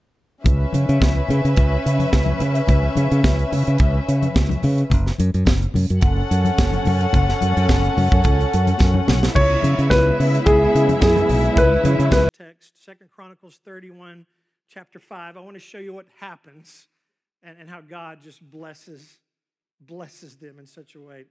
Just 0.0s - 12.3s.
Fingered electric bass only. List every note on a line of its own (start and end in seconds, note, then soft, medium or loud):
0.46 0.64 C#2 medium
0.74 0.84 C#3 medium
0.89 0.97 C#3 medium
1.02 1.20 C#2 medium
1.30 1.40 C#3 medium
1.45 1.53 C#3 medium
1.58 1.76 C#2 medium
1.86 2.04 C#3 medium
2.13 2.32 C#2 medium
2.41 2.60 C#3 medium
2.69 2.87 C#2 medium
2.97 3.07 C#3 medium
3.12 3.20 C#3 medium
3.25 3.43 C#2 medium
3.53 3.62 C#3 medium
3.68 3.76 C#3 medium
3.80 3.98 C#2 loud
4.08 4.27 C#3 medium
4.36 4.54 C#2 medium
4.64 4.82 C#3 loud
4.92 5.10 F#1 loud
5.20 5.29 F#2 medium
5.34 5.43 F#2 medium
5.47 5.65 F#1 medium
5.75 5.85 F#2 medium
5.90 5.99 F#2 medium
6.03 6.21 F#1 loud
6.31 6.49 F#2 medium
6.59 6.77 F#1 medium
6.87 7.05 F#2 medium
7.14 7.33 F#1 loud
7.42 7.52 F#2 medium
7.57 7.65 F#2 medium
7.69 7.88 F#1 loud
7.98 8.07 F#2 medium
8.12 8.21 F#2 medium
8.25 8.43 C#2 medium
8.54 8.72 F#2 medium
8.81 8.99 F#2 medium
9.09 9.27 B1 medium
9.36 9.54 C#2 medium
9.64 9.73 C#3 medium
9.79 9.87 C#3 medium
9.92 10.10 C#2 loud
10.20 10.38 C#3 medium
10.47 10.65 C#2 loud
10.75 10.93 C#3 medium
11.02 11.20 F#2 medium
11.30 11.48 B1 medium
11.58 11.76 C#2 medium
11.85 11.94 C#3 loud
11.99 12.08 C#3 medium
12.12 12.29 C#2 medium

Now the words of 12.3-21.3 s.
text, Second Chronicles 31, chapter 5. I want to show you what happens and, and how God just blesses, blesses them in such a way.